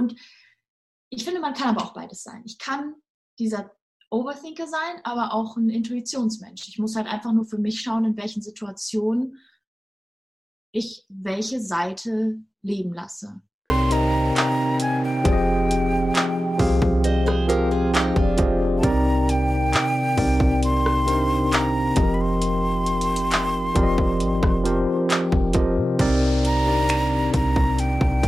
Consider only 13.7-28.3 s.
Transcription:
Already playing: 808-style bass C2, tine electric piano C3 C4 D#4 A#4 C#5 D5, brass ensemble C3 D#3 A#3 C4 G5, flute C6, downlifter
13.70 cross-stick
13.90 tine electric piano C3 C4 D#4 A#4 D#5, flute A#5, closed hi-hat
14.36 flute A#5, clap, closed hi-hat
14.80 flute G#5, closed hi-hat
15.04 flute G5
15.24 808-style bass F1, tine electric piano F3 C4 G4 G#4 D5, brass ensemble F3 G#3 D#4, kick, closed hi-hat
15.33 tine electric piano D#5
15.71 closed hi-hat
16.15 clap, closed hi-hat
16.58 808-style bass C2, tine electric piano F3 C4 G4 G#4 F5, kick, open hi-hat
16.82 808-style bass C2, kick
17.04 brass ensemble F4, steel-string acoustic guitar C5 D#5, closed hi-hat
17.26 steel-string acoustic guitar G#4 C5, cross-stick
17.48 tine electric piano F3 C4 G4 G#4 F5, steel-string acoustic guitar G4 A#4, closed hi-hat
17.71 steel-string acoustic guitar F4 G#4
17.93 steel-string acoustic guitar D#4 G4, tine electric piano G5, clap, closed hi-hat
18.16 808-style bass F1, steel-string acoustic guitar D4 F4, kick
18.37 808-style bass F1, tine electric piano F3 C4 G4 G#4 C5 D#5, kick, closed hi-hat
18.78 tine electric piano C3, flute A5
18.83 808-style bass C2, brass ensemble D#3 A#3 D5, tine electric piano C4 D4 A#4 D5, flute A#5, kick, closed hi-hat
18.90 tine electric piano D#4
19.29 flute G5, closed hi-hat
19.73 808-style bass C3, clap, closed hi-hat
20.17 808-style bass C2, tine electric piano C3 C4 D#4 A#4 D5, kick, open hi-hat
20.40 kick
20.63 flute C6, closed hi-hat
20.86 cross-stick
21.06 tine electric piano C3 C4 D4 A#4 C5, closed hi-hat
21.14 tine electric piano D#4
21.52 flute A#5, clap, closed hi-hat
21.95 808-style bass F1, tine electric piano F3 C4 G4 A4 D#5, brass ensemble F3 D#4, kick, closed hi-hat
22.03 tine electric piano A#4
22.14 flute B5
22.21 flute C6
22.42 closed hi-hat
22.86 closed hi-hat
23.01 closed hi-hat
23.16 closed hi-hat
23.31 clap, closed hi-hat
23.75 808-style bass F1, tine electric piano F3 C4 G4 A#4 D5, kick, closed hi-hat
23.83 tine electric piano D#5
23.98 kick
24.20 808-style bass G#1, closed hi-hat
24.43 808-style bass F1, kick, cross-stick
24.64 tine electric piano F3 C4 G4 A#4 C5, closed hi-hat
25.10 tine electric piano G5, clap, closed hi-hat
25.32 808-style bass F1, kick
25.53 tine electric piano F3 C4 G4 A#4 D#5, kick, closed hi-hat
25.77 808-style bass C3
25.99 808-style bass C2, tine electric piano C3 C4 D#4 A#4 D5, brass ensemble C3 D#3 A#3 G4 D5, kick, closed hi-hat, downlifter
26.45 flute A#5, closed hi-hat
26.66 tine electric piano C3 C4 D4 A#4 D5
26.74 tine electric piano D#4
26.89 finger snap, closed hi-hat
27.34 808-style bass C2, flute A#5, kick, closed hi-hat
27.56 kick
27.78 brass ensemble F4, flute G5, closed hi-hat
28.01 808-style bass C2, kick
28.23 kick, closed hi-hat

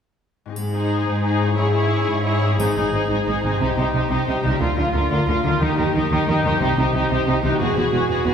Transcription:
0.46 harp G#2 C4 D#4
0.52 cello section G#2, harp G#4
0.56 triangle
0.73 viola section D#4, violin section G#4 C5
1.07 cello section G#2
1.23 viola section D#4, violin section G#4 C5
1.39 harp G#2
1.43 harp C#4
1.48 harp E4
1.52 harp G#4, violin section C#5
1.57 cello section G#2, viola section E4, violin section G#4
1.73 viola section E4, violin section G#4 C#5
2.07 cello section G#2
2.24 viola section E4, violin section G#4 C#5
2.42 harp G#2
2.46 harp C4
2.51 harp D#4
2.55 harp G#4
2.59 double bass section G#1, cello section G#2, viola section D#4, violin section G#4 C5, triangle
2.76 double bass section G#1, cello section G#2, viola section D#4, violin section G#4 C5
2.93 double bass section G#1, cello section G#2, viola section D#4, violin section G#4 C5
3.10 double bass section G#1, cello section G#2, viola section D#4, violin section G#4 C5
3.27 double bass section G#1, cello section G#2, viola section D#4, violin section G#4 C5
3.43 double bass section G#1, cello section G#2, harp C3, viola section D#4, violin section G#4 C5
3.48 harp C4
3.52 harp D#4
3.57 double bass section C2, cello section C3, harp G4
3.61 viola section D#4, violin section G4 C5
3.76 double bass section C2, cello section C3, viola section D#4, violin section G4 C5
3.94 double bass section C2, cello section C3, viola section D#4, violin section G4 C5
4.10 double bass section C2, cello section C3, viola section D#4, violin section G4 C5
4.27 double bass section C2, cello section C3, viola section D#4, violin section G4 C5
4.43 double bass section C2, cello section C3, harp D3, viola section D#4, violin section G4 C5
4.48 harp A#3
4.52 harp F4
4.57 double bass section D2, harp A#4
4.61 cello section D3, viola section F4, violin section F4 A#4
4.77 double bass section D2, cello section D3, viola section F4, violin section F4 A#4
4.94 double bass section D2, cello section D3, viola section F4, violin section F4 A#4
5.11 double bass section D2, cello section D3, viola section F4, violin section F4 A#4
5.28 double bass section D2, cello section D3, violin section F4 A#4, viola section F4
5.44 double bass section D2, cello section D3, harp D#3, viola section F4, violin section F4 A#4
5.48 harp A#3
5.53 harp D#4
5.57 cello section D#3, harp G4
5.61 double bass section D#2, timpani D#3, viola section D#4, violin section G4 A#4
5.78 double bass section D#2, cello section D#3, viola section D#4, violin section G4 A#4
5.95 double bass section D#2, cello section D#3, viola section D#4, violin section G4 A#4
6.11 double bass section D#2, cello section D#3, viola section D#4, violin section G4 A#4
6.28 double bass section D#2, cello section D#3, viola section D#4, violin section G4 A#4
6.43 double bass section D#2, harp C3, cello section D#3, viola section D#4, violin section G4 A#4
6.47 harp C4
6.51 harp D#4
6.56 harp G4
6.61 double bass section C2, cello section C3, viola section D#4, violin section G4 C5
6.77 double bass section C2, cello section C3, viola section D#4, violin section G4 C5
6.93 double bass section C2, cello section C3, viola section D#4, violin section G4 C5
7.10 double bass section C2, cello section C3, viola section D#4, violin section G4 C5
7.27 double bass section C2, cello section C3, viola section D#4, violin section G4 C5
7.43 double bass section C2, cello section C3, harp E3, viola section D#4, violin section G4 C5
7.47 harp B3
7.52 harp F#4
7.56 double bass section E1, cello section E2, harp G#4, violin section B4
7.60 viola section F#4, violin section G#4
7.76 double bass section E1, cello section E2, viola section F#4, violin section G#4 B4
7.92 double bass section E1, cello section E2, viola section F#4, violin section G#4 B4
8.09 double bass section E1, cello section E2, viola section F#4, violin section G#4 B4
8.25 double bass section E1, cello section E2, viola section F#4, violin section G#4 B4

